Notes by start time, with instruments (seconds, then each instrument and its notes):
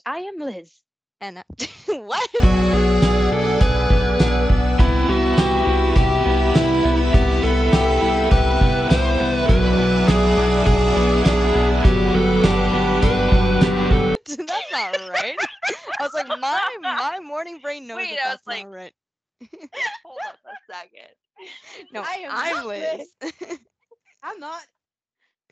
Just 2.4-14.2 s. Already playing: clean electric guitar B3 D4 G#4, string machine D5 F#5 G#5 E6
2.43 analog synth bass B1, clean electric guitar F#3, electric slide guitar F#4, kick, closed hi-hat
2.73 analog synth bass B1, clean electric guitar B3, electric slide guitar G#4
3.02 analog synth bass B1, clean electric guitar G#4, snare, closed hi-hat, tambourine
3.31 analog synth bass B1, clean electric guitar D4, electric slide guitar A4
3.61 analog synth bass B1, clean electric guitar G#4, electric slide guitar B4, kick, closed hi-hat
3.90 analog synth bass B1, clean electric guitar B3, kick
4.19 analog synth bass B1, clean electric guitar D4, snare, closed hi-hat, tambourine
4.49 analog synth bass B1, clean electric guitar B3, kick
4.78 analog synth bass C2, overdriven electric guitar C3 E3 G3 B3 E4, clean electric guitar B3, electric slide guitar E4, string machine E5 B5, kick, closed hi-hat
5.07 analog synth bass C2, clean electric guitar B3, overdriven electric guitar B3 E4, electric slide guitar F#4
5.11 overdriven electric guitar G3
5.36 analog synth bass C2, overdriven electric guitar E3 G3 B3, clean electric guitar G4, snare, closed hi-hat, tambourine
5.41 overdriven electric guitar E4
5.65 analog synth bass C2, overdriven electric guitar B3 E4, clean electric guitar E4
5.70 overdriven electric guitar G3
5.95 analog synth bass C2, overdriven electric guitar C3 E3 G3 B3 E4, clean electric guitar G4, electric slide guitar G4, kick, closed hi-hat
6.24 analog synth bass C2, clean electric guitar B3, overdriven electric guitar B3 E4
6.29 overdriven electric guitar G3
6.54 analog synth bass C2, overdriven electric guitar E3 G3 B3, clean electric guitar E4, electric slide guitar E4, snare, closed hi-hat, tambourine
6.58 overdriven electric guitar E4
6.84 analog synth bass C2, clean electric guitar B3, overdriven electric guitar B3 E4
6.88 overdriven electric guitar G3
7.13 analog synth bass C2, overdriven electric guitar C3 E3 G3 B3 E4, clean electric guitar B3, electric slide guitar G4, kick, closed hi-hat
7.43 analog synth bass C2, clean electric guitar B3, overdriven electric guitar B3 E4, electric slide guitar A4
7.47 overdriven electric guitar G3
7.72 analog synth bass C2, overdriven electric guitar E3 G3 B3, clean electric guitar G4, snare, closed hi-hat, tambourine
7.76 overdriven electric guitar E4
8.01 analog synth bass C2, overdriven electric guitar B3 E4, clean electric guitar E4
8.06 overdriven electric guitar G3
8.31 analog synth bass C2, overdriven electric guitar C3 E3 G3 B3 E4, clean electric guitar G4, electric slide guitar B4, kick, closed hi-hat
8.60 analog synth bass C2, clean electric guitar B3, overdriven electric guitar B3 E4, kick
8.64 overdriven electric guitar G3
8.89 analog synth bass C2, overdriven electric guitar E3 G3 B3, clean electric guitar E4, electric slide guitar C5, snare, closed hi-hat, tambourine
8.94 overdriven electric guitar E4
9.19 analog synth bass C2, clean electric guitar B3, overdriven electric guitar B3 E4
9.23 overdriven electric guitar G3
9.34 electric slide guitar B4
9.48 analog synth bass B1, overdriven electric guitar B2 F#3 G#3 D4 E4, clean electric guitar F#3, electric slide guitar B4, string machine D5 F#5 G#5 E6, kick, closed hi-hat
9.77 analog synth bass B1, clean electric guitar B3, overdriven electric guitar D4 E4
9.82 overdriven electric guitar G#3
10.07 analog synth bass B1, overdriven electric guitar F#3 G#3 D4, electric slide guitar G#4, clean electric guitar G#4, snare, closed hi-hat, tambourine
10.12 overdriven electric guitar E4
10.36 analog synth bass B1, clean electric guitar D4, overdriven electric guitar D4 E4
10.41 overdriven electric guitar G#3
10.66 analog synth bass B1, overdriven electric guitar B2 F#3 G#3 D4 E4, clean electric guitar G#4, electric slide guitar G#4, kick, closed hi-hat
10.95 analog synth bass B1, clean electric guitar B3, overdriven electric guitar D4 E4
11.00 overdriven electric guitar G#3
11.24 analog synth bass B1, overdriven electric guitar F#3 G#3 D4, clean electric guitar D4, electric slide guitar G#4, snare, closed hi-hat, tambourine
11.29 overdriven electric guitar E4
11.54 analog synth bass B1, clean electric guitar B3, overdriven electric guitar D4 E4
11.58 overdriven electric guitar G#3
11.84 analog synth bass G1, clean electric guitar F#3, overdriven electric guitar G3 B3 D4 F#4, electric slide guitar G4, string machine B4 F#5 G5 D6, kick, closed hi-hat
12.13 analog synth bass G1, clean electric guitar F#3, overdriven electric guitar D4 F#4, electric slide guitar A4
12.17 overdriven electric guitar B3
12.42 analog synth bass G1, overdriven electric guitar G3 B3 D4, clean electric guitar D4, electric slide guitar G4, snare, closed hi-hat, tambourine
12.47 overdriven electric guitar F#4
12.72 analog synth bass G1, clean electric guitar B3, overdriven electric guitar D4 F#4
12.76 overdriven electric guitar B3
13.02 analog synth bass G1, overdriven electric guitar G3 B3 D4 F#4, clean electric guitar D4, electric slide guitar B4, kick, closed hi-hat
13.31 analog synth bass G1, clean electric guitar F#3, overdriven electric guitar D4 F#4, kick
13.36 overdriven electric guitar B3
13.61 analog synth bass G1, overdriven electric guitar G3 B3 D4, clean electric guitar B3, electric slide guitar G4, snare, closed hi-hat, tambourine
13.65 overdriven electric guitar F#4
13.90 analog synth bass G1, clean electric guitar F#3, overdriven electric guitar D4 F#4, electric slide guitar A4, kick
13.94 overdriven electric guitar B3